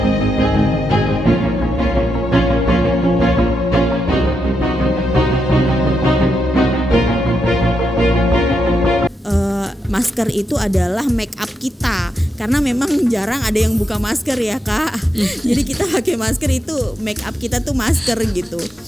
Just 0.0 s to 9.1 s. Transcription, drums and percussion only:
0, 0, Header, 1, 2, 480
1, 0, Start_track
1, 0, Key_signature, -5, "minor"
1, 0, Tempo, 705882
1, 857, Time_signature, 4, 2, 24, 8
1, 6170, End_track
2, 0, Start_track
2, 0, Title_t, "Taiko and cinematic ensemble drums"
2, 257, Note_on_c, 9, 41, 76
2, 325, Note_off_c, 9, 41, 0
2, 373, Note_on_c, 9, 47, 92
2, 441, Note_off_c, 9, 47, 0
2, 493, Note_on_c, 9, 47, 87
2, 561, Note_off_c, 9, 47, 0
2, 612, Note_on_c, 9, 45, 87
2, 680, Note_off_c, 9, 45, 0
2, 732, Note_on_c, 9, 43, 89
2, 800, Note_off_c, 9, 43, 0
2, 853, Note_on_c, 9, 41, 94
2, 921, Note_off_c, 9, 41, 0
2, 1209, Note_on_c, 9, 41, 72
2, 1277, Note_off_c, 9, 41, 0
2, 1572, Note_on_c, 9, 41, 70
2, 1640, Note_off_c, 9, 41, 0
2, 1813, Note_on_c, 9, 41, 69
2, 1881, Note_off_c, 9, 41, 0
2, 2173, Note_on_c, 9, 41, 85
2, 2241, Note_off_c, 9, 41, 0
2, 2772, Note_on_c, 9, 41, 101
2, 2840, Note_off_c, 9, 41, 0
2, 3131, Note_on_c, 9, 41, 73
2, 3199, Note_off_c, 9, 41, 0
2, 3494, Note_on_c, 9, 41, 81
2, 3562, Note_off_c, 9, 41, 0
2, 3734, Note_on_c, 9, 41, 75
2, 3802, Note_off_c, 9, 41, 0
2, 4095, Note_on_c, 9, 41, 78
2, 4163, Note_off_c, 9, 41, 0
2, 4694, Note_on_c, 9, 41, 99
2, 4762, Note_off_c, 9, 41, 0
2, 5055, Note_on_c, 9, 41, 71
2, 5123, Note_off_c, 9, 41, 0
2, 5415, Note_on_c, 9, 41, 76
2, 5483, Note_off_c, 9, 41, 0
2, 5652, Note_on_c, 9, 41, 76
2, 5720, Note_off_c, 9, 41, 0
2, 6011, Note_on_c, 9, 41, 87
2, 6079, Note_off_c, 9, 41, 0
2, 6170, End_track
0, 0, End_of_file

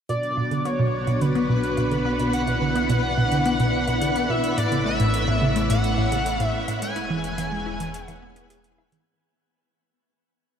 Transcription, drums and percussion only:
0, 0, Header, 1, 2, 480
1, 0, Start_track
1, 0, Tempo, 560748
1, 79, Time_signature, 4, 2, 24, 8
1, 9065, End_track
2, 0, Start_track
2, 0, Title_t, "Drums"
2, 79, Note_on_c, 9, 42, 58
2, 165, Note_off_c, 9, 42, 0
2, 199, Note_on_c, 9, 42, 33
2, 285, Note_off_c, 9, 42, 0
2, 319, Note_on_c, 9, 77, 42
2, 405, Note_off_c, 9, 77, 0
2, 440, Note_on_c, 9, 42, 46
2, 525, Note_off_c, 9, 42, 0
2, 559, Note_on_c, 9, 42, 58
2, 645, Note_off_c, 9, 42, 0
2, 919, Note_on_c, 9, 42, 48
2, 919, Note_on_c, 9, 77, 42
2, 1004, Note_off_c, 9, 42, 0
2, 1004, Note_off_c, 9, 77, 0
2, 1039, Note_on_c, 9, 42, 60
2, 1125, Note_off_c, 9, 42, 0
2, 1159, Note_on_c, 9, 42, 33
2, 1245, Note_off_c, 9, 42, 0
2, 1399, Note_on_c, 9, 42, 47
2, 1485, Note_off_c, 9, 42, 0
2, 1518, Note_on_c, 9, 42, 58
2, 1518, Note_on_c, 9, 77, 42
2, 1604, Note_off_c, 9, 42, 0
2, 1604, Note_off_c, 9, 77, 0
2, 1639, Note_on_c, 9, 42, 34
2, 1724, Note_off_c, 9, 42, 0
2, 1879, Note_on_c, 9, 42, 48
2, 1964, Note_off_c, 9, 42, 0
2, 1998, Note_on_c, 9, 42, 63
2, 2083, Note_off_c, 9, 42, 0
2, 2118, Note_on_c, 9, 42, 35
2, 2118, Note_on_c, 9, 77, 42
2, 2204, Note_off_c, 9, 42, 0
2, 2204, Note_off_c, 9, 77, 0
2, 2358, Note_on_c, 9, 42, 48
2, 2444, Note_off_c, 9, 42, 0
2, 2478, Note_on_c, 9, 42, 65
2, 2564, Note_off_c, 9, 42, 0
2, 2719, Note_on_c, 9, 77, 43
2, 2804, Note_off_c, 9, 77, 0
2, 2838, Note_on_c, 9, 42, 49
2, 2924, Note_off_c, 9, 42, 0
2, 2958, Note_on_c, 9, 42, 63
2, 3044, Note_off_c, 9, 42, 0
2, 3078, Note_on_c, 9, 42, 36
2, 3164, Note_off_c, 9, 42, 0
2, 3317, Note_on_c, 9, 42, 48
2, 3317, Note_on_c, 9, 77, 42
2, 3403, Note_off_c, 9, 42, 0
2, 3403, Note_off_c, 9, 77, 0
2, 3437, Note_on_c, 9, 42, 64
2, 3523, Note_off_c, 9, 42, 0
2, 3558, Note_on_c, 9, 42, 35
2, 3643, Note_off_c, 9, 42, 0
2, 3798, Note_on_c, 9, 42, 50
2, 3884, Note_off_c, 9, 42, 0
2, 3919, Note_on_c, 9, 42, 63
2, 3919, Note_on_c, 9, 77, 40
2, 4005, Note_off_c, 9, 42, 0
2, 4005, Note_off_c, 9, 77, 0
2, 4039, Note_on_c, 9, 42, 36
2, 4124, Note_off_c, 9, 42, 0
2, 4278, Note_on_c, 9, 42, 50
2, 4364, Note_off_c, 9, 42, 0
2, 4398, Note_on_c, 9, 42, 65
2, 4484, Note_off_c, 9, 42, 0
2, 4519, Note_on_c, 9, 77, 40
2, 4605, Note_off_c, 9, 77, 0
2, 4758, Note_on_c, 9, 42, 50
2, 4844, Note_off_c, 9, 42, 0
2, 4878, Note_on_c, 9, 42, 63
2, 4964, Note_off_c, 9, 42, 0
2, 4999, Note_on_c, 9, 42, 37
2, 5085, Note_off_c, 9, 42, 0
2, 5118, Note_on_c, 9, 77, 43
2, 5204, Note_off_c, 9, 77, 0
2, 5238, Note_on_c, 9, 42, 49
2, 5324, Note_off_c, 9, 42, 0
2, 5359, Note_on_c, 9, 42, 64
2, 5444, Note_off_c, 9, 42, 0
2, 5478, Note_on_c, 9, 42, 36
2, 5564, Note_off_c, 9, 42, 0
2, 5719, Note_on_c, 9, 42, 52
2, 5719, Note_on_c, 9, 77, 42
2, 5805, Note_off_c, 9, 42, 0
2, 5805, Note_off_c, 9, 77, 0
2, 5838, Note_on_c, 9, 42, 64
2, 5924, Note_off_c, 9, 42, 0
2, 5957, Note_on_c, 9, 42, 34
2, 6043, Note_off_c, 9, 42, 0
2, 6198, Note_on_c, 9, 42, 48
2, 6283, Note_off_c, 9, 42, 0
2, 6318, Note_on_c, 9, 42, 68
2, 6318, Note_on_c, 9, 77, 42
2, 6404, Note_off_c, 9, 42, 0
2, 6404, Note_off_c, 9, 77, 0
2, 6678, Note_on_c, 9, 42, 51
2, 6764, Note_off_c, 9, 42, 0
2, 6798, Note_on_c, 9, 42, 66
2, 6884, Note_off_c, 9, 42, 0
2, 6918, Note_on_c, 9, 42, 36
2, 6918, Note_on_c, 9, 77, 42
2, 7004, Note_off_c, 9, 42, 0
2, 7004, Note_off_c, 9, 77, 0
2, 7158, Note_on_c, 9, 42, 48
2, 7243, Note_off_c, 9, 42, 0
2, 7278, Note_on_c, 9, 42, 64
2, 7364, Note_off_c, 9, 42, 0
2, 7398, Note_on_c, 9, 42, 38
2, 7483, Note_off_c, 9, 42, 0
2, 7518, Note_on_c, 9, 77, 42
2, 7604, Note_off_c, 9, 77, 0
2, 7638, Note_on_c, 9, 42, 51
2, 7724, Note_off_c, 9, 42, 0
2, 9065, End_track
0, 0, End_of_file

